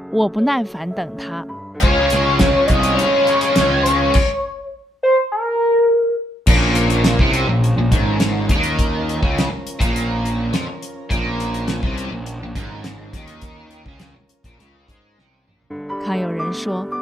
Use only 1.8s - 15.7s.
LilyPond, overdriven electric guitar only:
\new Staff \with { instrumentName = "Overdriven electric guitar" } { \clef bass \time 4/4 \key bes \minor \tempo 4 = 104 <des f aes des' f' des''>4. <des f aes des' f' des''>4. <des f aes des' f' des''>4 | r1 | bes,4~ bes,16 c8 bes,8 bes,16 aes,4 ees8~ | ees8. des8 r8 bes,4~ bes,16 f16 r8. |
bes,4~ bes,16 c8 bes,8 bes,16 aes,4 ees8~ | ees8. des8 r8 bes,16 des8 aes8 c8 bes,8 | }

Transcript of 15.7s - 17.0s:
康有人说